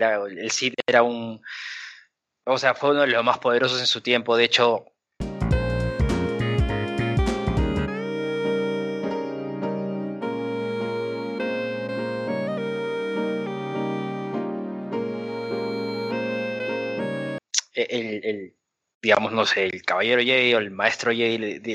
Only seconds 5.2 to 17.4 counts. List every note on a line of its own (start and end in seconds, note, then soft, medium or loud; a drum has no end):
5.20 5.48 C#3 medium
5.20 5.48 G3 medium
5.20 5.53 G3 medium
5.20 5.51 C#4 medium
5.20 5.48 D#4 medium
5.20 5.53 D#4 medium
5.20 5.52 A#4 loud
5.20 snare medium
5.20 closed hi-hat medium
5.41 5.48 A1 medium
5.41 closed hi-hat medium
5.51 5.87 A#1 loud
5.51 7.55 A#2 medium
5.51 6.04 G#3 medium
5.51 7.55 G#3 medium
5.51 6.04 C#4 medium
5.51 7.55 C#4 medium
5.51 6.04 F4 medium
5.51 6.04 A#4 medium
5.51 6.02 C5 loud
5.51 kick loud
5.51 closed hi-hat medium
5.70 closed hi-hat medium
5.80 closed hi-hat medium
6.00 6.07 C#2 loud
6.00 6.40 A#4 loud
6.00 kick medium
6.00 closed hi-hat soft
6.09 6.24 F2 medium
6.09 6.62 G#3 medium
6.09 6.62 C#4 medium
6.09 6.63 F4 medium
6.09 6.63 A#4 medium
6.09 snare loud
6.09 clap medium
6.09 closed hi-hat medium
6.29 closed hi-hat soft
6.39 6.53 A#2 loud
6.39 6.61 G#4 medium
6.39 closed hi-hat medium
6.58 6.99 F4 medium
6.58 kick loud
6.58 closed hi-hat medium
6.68 6.83 G#2 medium
6.68 7.21 G#3 medium
6.68 7.21 C#4 medium
6.68 7.22 F4 medium
6.68 7.22 A#4 medium
6.68 closed hi-hat medium
6.88 closed hi-hat soft
6.98 7.12 A#2 loud
6.98 7.17 F4 medium
6.98 closed hi-hat medium
7.17 7.60 G4 loud
7.17 kick loud
7.17 closed hi-hat medium
7.27 7.57 G#3 medium
7.27 7.55 C#4 medium
7.27 7.57 F4 medium
7.27 7.57 C5 medium
7.27 snare loud
7.27 clap medium
7.27 closed hi-hat medium
7.47 7.54 A#1 medium
7.47 closed hi-hat medium
7.56 7.71 D#2 loud
7.56 10.19 C#3 medium
7.56 8.36 G3 medium
7.56 10.19 G3 medium
7.56 8.36 C#4 medium
7.56 10.19 D#4 medium
7.56 8.36 D#4 medium
7.56 7.87 G#4 medium
7.56 8.36 A#4 medium
7.56 kick medium
7.56 snare medium
7.56 closed hi-hat medium
7.76 7.84 D2 loud
7.76 closed hi-hat medium
7.88 9.59 A#4 loud
8.44 8.98 G3 medium
8.44 8.98 C#4 medium
8.44 8.98 D#4 medium
8.44 8.98 A#4 medium
9.03 9.56 G3 loud
9.03 9.57 C#4 medium
9.03 9.57 D#4 medium
9.03 9.12 G#4 medium
9.11 9.60 A#4 loud
9.62 10.15 G3 medium
9.62 10.15 C#4 medium
9.62 10.16 D#4 medium
9.62 10.16 A#4 loud
10.21 12.25 A#2 medium
10.21 10.74 G#3 medium
10.21 12.25 G#3 medium
10.21 10.74 A#3 medium
10.21 10.74 C#4 medium
10.21 12.25 C#4 medium
10.21 10.75 F4 medium
10.21 10.75 A#4 loud
10.21 11.36 A#4 loud
10.80 11.33 G#3 medium
10.80 11.33 A#3 medium
10.80 11.33 C#4 medium
10.80 11.33 F4 medium
10.80 11.34 A#4 medium
11.39 11.92 G#3 medium
11.39 11.92 A#3 medium
11.39 11.48 C4 medium
11.39 11.92 F4 medium
11.39 11.92 A#4 medium
11.39 11.85 C5 loud
11.46 11.95 C#4 medium
11.89 12.30 C5 loud
11.97 12.27 G#3 medium
11.97 12.25 A#3 medium
11.97 12.26 C#4 medium
11.97 12.27 F4 medium
11.97 12.26 A#4 medium
12.27 14.89 C#3 medium
12.27 13.06 G3 medium
12.27 14.89 G3 medium
12.27 13.07 A#3 medium
12.27 13.07 C#4 medium
12.27 14.89 D#4 medium
12.27 13.07 D#4 medium
12.27 13.07 A#4 medium
12.27 12.49 C#5 loud
12.48 12.60 D#5 medium
12.58 13.48 A#4 loud
13.15 13.68 G3 medium
13.15 13.68 A#3 medium
13.15 13.69 C#4 medium
13.15 13.69 D#4 medium
13.15 13.69 A#4 medium
13.47 14.63 G4 loud
13.74 14.27 G3 medium
13.74 14.27 A#3 medium
13.74 14.27 C#4 medium
13.74 14.27 D#4 medium
13.74 14.28 A#4 medium
14.33 14.86 G3 medium
14.33 14.86 A#3 medium
14.33 14.86 C#4 medium
14.33 14.86 D#4 medium
14.33 14.86 F4 medium
14.91 16.96 A#2 medium
14.91 15.45 G#3 loud
14.91 16.96 G#3 medium
14.91 15.45 A#3 medium
14.91 15.45 C#4 medium
14.91 16.96 C#4 medium
14.91 15.45 F4 medium
14.91 15.45 A#4 loud
14.91 16.13 A#4 loud
15.50 16.03 G#3 medium
15.50 16.04 A#3 medium
15.50 16.04 C#4 medium
15.50 16.04 F4 medium
15.50 16.04 G4 medium
16.09 16.62 G#3 medium
16.09 16.62 A#3 medium
16.09 16.63 C#4 medium
16.09 16.63 F4 medium
16.09 16.63 A#4 medium
16.09 16.59 C5 loud
16.60 17.01 C5 loud
16.68 16.98 G#3 medium
16.68 16.96 A#3 medium
16.68 16.97 C#4 medium
16.68 16.98 F4 medium
16.68 16.97 A#4 medium
16.97 17.38 C#3 medium
16.97 17.38 G3 medium
16.97 17.38 A#3 medium
16.97 17.38 C#4 medium
16.97 17.38 D#4 medium
16.97 17.38 A#4 medium
16.97 17.38 C#5 loud